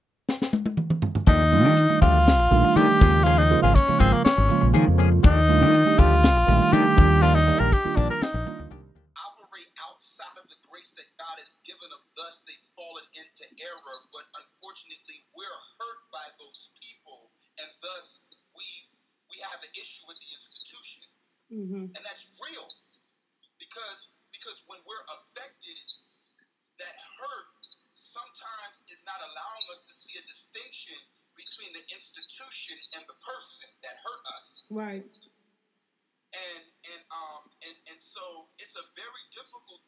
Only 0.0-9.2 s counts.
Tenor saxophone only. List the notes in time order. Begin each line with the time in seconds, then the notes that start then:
1.28 D#4
2.01 F4
2.76 G4
3.24 F4
3.38 D#4
3.62 F4
3.75 C#4
3.99 C4
4.13 A#3
4.25 C#4
5.25 D#4
5.99 F4
6.73 G4
7.22 F4
7.35 D#4
7.60 A#4
7.73 G4
7.96 D4
8.10 A#4
8.23 D#4